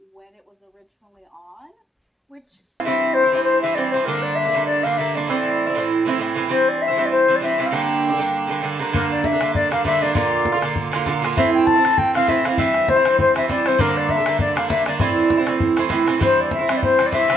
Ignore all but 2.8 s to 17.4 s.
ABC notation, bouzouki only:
X:1
M:4/4
L:1/16
Q:"Swing" 1/4=198
K:Gdor
V:1 name="Bouzouki"
[G,,E,CE]4- [G,,E,CE] [E,CE] [G,,E,CE]4 [G,,E,CE]2 [G,,E,CE]2 [G,,E,CE]2 | [G,,D,B,D]4- [G,,D,B,D] [D,B,D] [G,,D,B,D]4 [G,,D,B,D]2 [G,,D,B,D]2 [G,,D,B,D]2 | [A,,E,CE]4- [A,,E,CE] [E,CE] [A,,E,CE]4 [A,,E,CE]2 [A,,E,CE]2 [A,,E,CE]2 | [G,,E,CE]4- [G,,E,CE] [E,CE] [G,,E,CE]4 [G,,E,CE]2 [G,,E,CE]2 [G,,E,CE]2 |
[G,,D,B,D]4- [G,,D,B,D] [D,B,D] [G,,D,B,D]4 [G,,D,B,D]2 [G,,D,B,D]2 [G,,D,B,D]2 | [G,,D,B,D]4- [G,,D,B,D] [D,B,D] [G,,D,B,D]4 [G,,D,B,D]2 [G,,D,B,D]2 [G,,D,B,D]2 | [B,,D,B,F]4- [B,,D,B,F] [D,B,F] [B,,D,B,F]4 [B,,D,B,F]2 [B,,D,B,F]2 [B,,D,B,F]2 | [A,,E,CE]4- [A,,E,CE] [E,CE] [A,,E,CE]4 [A,,E,CE]2 [A,,E,CE]2 [A,,E,CE]2 |
[G,,E,CE]4- [G,,E,CE] [E,CE] [G,,E,CE]4 [G,,E,CE]2 [G,,E,CE]2 [G,,E,CE]2 | [G,,D,B,D]4- [G,,D,B,D] [D,B,D] [G,,D,B,D]4 [G,,D,B,D]2 [G,,D,B,D]2 [G,,D,B,D]2 | [A,,E,CE]4- [A,,E,CE] [E,CE] [A,,E,CE]4 [A,,E,CE]2 [A,,E,CE]2 [A,,E,CE]2 | [G,,E,CE]4- [G,,E,CE] [E,CE] [G,,E,CE]4 [G,,E,CE]2 [G,,E,CE]2 [G,,E,CE]2 |]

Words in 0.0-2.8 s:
when it was originally on, which